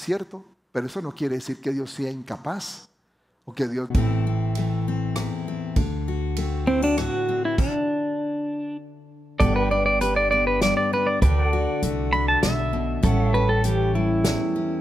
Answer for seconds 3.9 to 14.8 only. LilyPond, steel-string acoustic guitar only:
\new Staff \with { instrumentName = "Steel-string acoustic guitar" } { \time 3/4 \key g \major \tempo 4 = 99 << { <e a c' e'>8 c'8 a8 c'8 e'8 c'8 | r8 fis'8 c'8 e'16 fis'16 c'8 c'8 | r2. | <b d' g'>8 d'8 g'8 b4 d'8 |
<d' fis'>8 fis'8 fis'8 d'4. | <g cis' g'>8 cis'8 cis'8 g4 cis'8 | } \\ { a,4 e4 e,4 | d4 a4 a,4 | r2. | g,4 d4 g,4 |
d4 a4. b,8 | a,4 e4 e,4 | } >> }